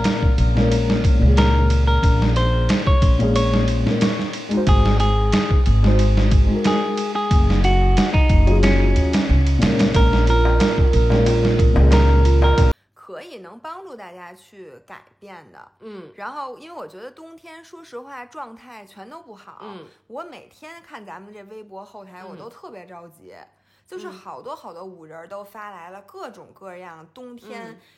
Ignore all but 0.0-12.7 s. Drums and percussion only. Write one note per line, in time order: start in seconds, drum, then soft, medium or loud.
0.04 snare loud
0.04 ride medium
0.22 kick medium
0.38 ride medium
0.57 snare soft
0.72 ride medium
0.90 snare medium
1.04 kick medium
1.04 ride medium
1.37 snare loud
1.37 ride medium
1.70 ride medium
2.03 kick loud
2.03 ride medium
2.22 snare soft
2.36 ride medium
2.69 snare loud
2.69 ride medium
2.87 kick medium
3.02 kick medium
3.02 ride medium
3.20 ride soft
3.36 ride medium
3.54 snare soft
3.68 ride medium
3.87 snare soft
4.01 snare loud
4.01 ride medium
4.19 snare soft
4.33 ride medium
4.51 ride soft
4.67 kick loud
4.67 ride medium
4.86 snare medium
5.00 ride medium
5.32 snare loud
5.32 ride medium
5.50 kick medium
5.66 ride medium
5.84 snare soft
5.99 ride medium
6.17 snare medium
6.31 kick medium
6.31 ride medium
6.64 snare loud
6.64 ride medium
6.97 ride medium
7.31 kick loud
7.31 ride medium
7.50 snare soft
7.64 ride medium
7.97 snare loud
7.97 ride medium
8.14 kick loud
8.29 kick medium
8.29 ride medium
8.47 ride soft
8.63 snare loud
8.63 ride medium
8.96 ride medium
9.13 snare loud
9.13 ride medium
9.47 ride medium
9.62 snare loud
9.62 ride medium
9.79 snare loud
9.79 ride medium
9.95 kick loud
9.95 ride medium
9.95 darbuka tek medium
10.13 snare medium
10.13 darbuka tek soft
10.27 ride medium
10.45 darbuka tek medium
10.60 snare loud
10.60 ride medium
10.60 darbuka tek medium
10.78 kick medium
10.78 darbuka tek soft
10.93 ride medium
11.10 snare soft
11.10 darbuka tek medium
11.26 ride medium
11.26 darbuka tek medium
11.43 snare medium
11.43 darbuka tek soft
11.59 kick medium
11.59 ride medium
11.76 darbuka tek medium
11.91 snare loud
11.91 ride medium
11.91 darbuka tek medium
12.09 darbuka tek soft
12.25 ride medium
12.42 darbuka tek medium
12.58 kick loud
12.58 ride medium
12.58 darbuka tek medium